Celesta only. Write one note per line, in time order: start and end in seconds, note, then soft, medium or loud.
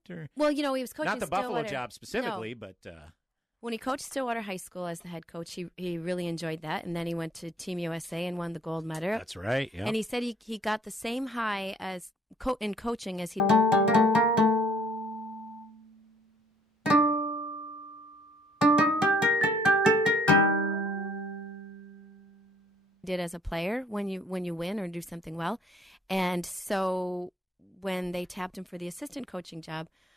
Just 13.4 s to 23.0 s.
13.40 13.51 G5 medium
13.50 13.71 A5 medium
13.72 13.92 G5 medium
13.94 14.13 A5 medium
14.14 14.34 A#5 medium
14.37 15.60 A5 medium
16.90 18.56 D6 medium
18.61 18.80 D6 medium
18.81 19.01 D#6 medium
19.02 19.22 G6 medium
19.23 19.43 A#6 medium
19.41 19.62 A6 medium
19.65 19.85 G6 medium
19.85 20.06 A6 medium
20.05 20.27 A#6 medium
20.28 22.92 G6 medium